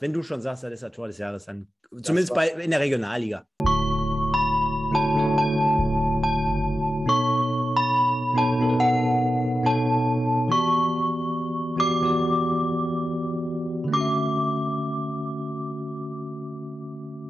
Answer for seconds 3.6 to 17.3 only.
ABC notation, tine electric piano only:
X:1
M:4/4
L:1/16
Q:"Swing 16ths" 1/4=70
K:D
V:1 name="Tine electric piano"
[D,A,EFc]4 z2 [D,A,EFc] [D,A,EFc]6 z3 | [B,,B,^DAc]4 z2 [B,,B,DAc] [B,,B,DA_B=B]4- [B,,B,DA_B=B] [B,,B,DAc]3 z | [E,B,FGd]4 z2 [E,B,FGd] [E,B,FGd]6 z3 | [D,A,CFe]16 |]